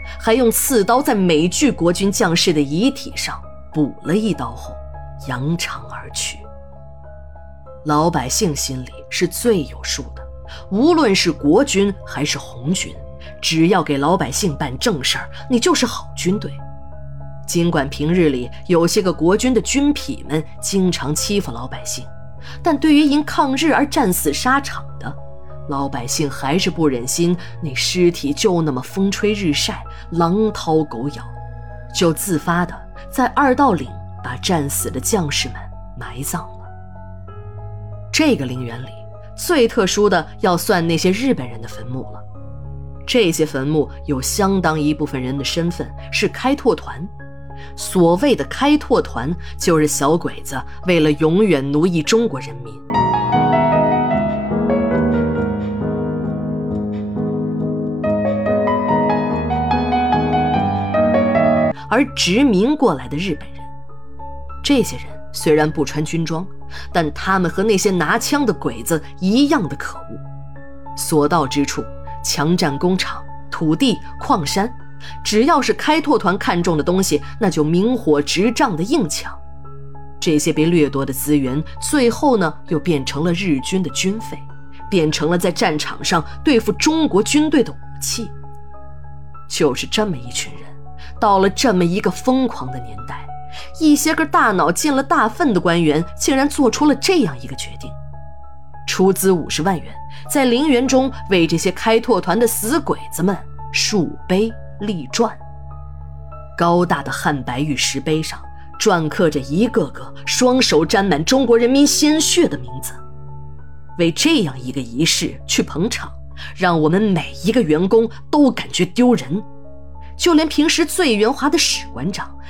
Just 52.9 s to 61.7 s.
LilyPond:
<<
  \new Staff \with { instrumentName = "Grand piano" } { \time 3/4 \key gis \minor \tempo 4 = 144 ais''8 gis''8 fis''8 e''8 dis''8 fis''8 | e''4. cis''8 b'8 ais'8 | ais'2 gis'4~ | gis'2~ gis'8 r8 |
dis''8 cis''8 dis''8 b''8 ais''8 gis''8~ | gis''8 fis''8 gis''8 fis''8 gis''8 fis''8 | g''4 dis''8 cis''8 e''8 dis''8 | }
  \new Staff \with { instrumentName = "Grand piano" } { \clef bass \time 3/4 \key gis \minor b,,4 <dis gis b>4 <dis gis b>4 | cis,4 <e gis ais>4 <dis, dis g ais>4 | gis,4 <dis gis b>4 <dis gis b>4 | gis,4 <dis gis b>4 <dis gis b>4 |
gis,4 <gis b>4 <dis gis b>4 | dis,4 <gis b>4 <dis gis b>4 | g,4 <ais dis'>4 <dis ais dis'>4 | }
>>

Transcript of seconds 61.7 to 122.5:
而殖民过来的日本人。这些人虽然不穿军装，但他们和那些拿枪的鬼子一样的可恶。所到之处，强占工厂、土地、矿山，只要是开拓团看中的东西，那就明火执仗的硬抢。这些被掠夺的资源，最后呢，又变成了日军的军费。变成了在战场上对付中国军队的武器。就是这么一群人，到了这么一个疯狂的年代，一些个大脑进了大粪的官员，竟然做出了这样一个决定：出资五十万元，在陵园中为这些开拓团的死鬼子们竖碑立传。高大的汉白玉石碑上，篆刻着一个个双手沾满中国人民鲜血的名字。为这样一个仪式去捧场，让我们每一个员工都感觉丢人，就连平时最圆滑的史馆长